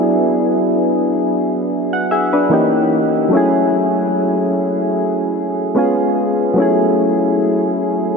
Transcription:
Already playing: F#3 B3 D4 E4 G#4
1.93 F#5
2.11 G#4 E5
2.33 D4 B4
2.50 E3 A#3 C#4 D#4 G4
3.29 F#3 A3
3.33 C#4 E4 G#4
5.75 G#3 B3 C#4 F4 G#4
6.54 F#3 A3
6.58 C#4 E4 G#4

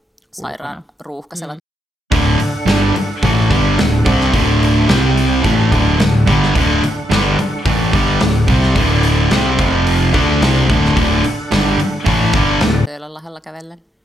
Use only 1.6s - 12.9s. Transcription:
2.10 D1 D2 A2 D3 D4 A4 F#5, kick, open hi-hat
2.40 muted distorted electric guitar stroke, open hi-hat
2.66 G1 G2 D3 G3, snare, open hi-hat
2.96 muted distorted electric guitar stroke, open hi-hat
3.23 A1 A2 E3 A3, kick, open hi-hat
3.51 G1 G2 D3 G3, kick, open hi-hat
3.79 D1 D2 A2, snare, open hi-hat
4.06 C2 C3 G3 C4, kick, open hi-hat
4.21 snare
4.33 D1 D2 A2 D3 D4 F#4 A4, kick, open hi-hat
4.63 open hi-hat
4.89 C2 C3 G3 C4 G4 G5, snare, open hi-hat
5.17 open hi-hat
5.42 A1 A2 E3 D4 A4 F#5, kick, open hi-hat
5.46 A2 A3
5.72 D1 D2 A2 D3, kick, open hi-hat
6.00 D1 D2 A2, snare, open hi-hat
6.27 G1 G2 D3 G3, kick, snare, open hi-hat
6.43 snare
6.55 D1 D2 A2 D3, kick, open hi-hat
6.83 muted picked electric bass stroke, muted distorted electric guitar stroke, open hi-hat
7.11 G1 G2 D3 G3, snare, open hi-hat
7.39 muted distorted electric guitar stroke, open hi-hat
7.64 A1 A2 E3 A3 A4 D5 F#5, kick, open hi-hat
7.93 G1 G2 D3 G3, kick, open hi-hat
8.21 D1 D2 A2, snare, open hi-hat
8.48 C2 C3 G3 C4, kick, open hi-hat
8.63 snare
8.76 D1 D2 A2 D3, kick, open hi-hat
9.03 open hi-hat
9.31 C2 C3 G3 C4, snare, open hi-hat
9.56 F1 F2 C3 F3 C4 F4 F5, kick, open hi-hat
9.87 open hi-hat
10.12 D2 D3 A3 D4 A4 F#5, kick, open hi-hat
10.41 C2 C3 G3 C4, snare, open hi-hat
10.68 D1 D2 A2 D3, kick, open hi-hat
10.85 snare
10.97 D1 D2 A2 D3, kick, open hi-hat
11.24 muted distorted electric guitar stroke, muted picked electric bass stroke, open hi-hat
11.52 G1 G2 D3 G3, snare, open hi-hat
11.79 muted picked electric bass stroke, muted distorted electric guitar stroke, open hi-hat
12.06 A1 A2 E3 A3, kick, open hi-hat
12.33 G1 G2 D3 G3 A4 D5 F#5, kick, open hi-hat
12.61 D1 D2 A2, snare, open hi-hat

